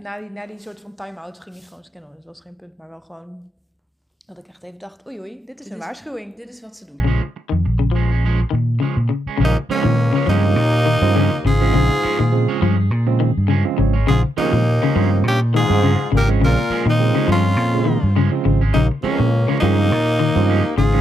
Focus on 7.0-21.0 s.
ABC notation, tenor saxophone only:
X:1
M:4/4
L:1/16
Q:"Swing 16ths" 1/4=103
K:Bbdor
V:1 name="Tenor saxophone"
z16 | E2 D4 E8 A2- | A6 z8 z2 | A2 E6 G2 A4 B2 |
B3 E3 F6 z4 | E2 D4 E8 A2 |]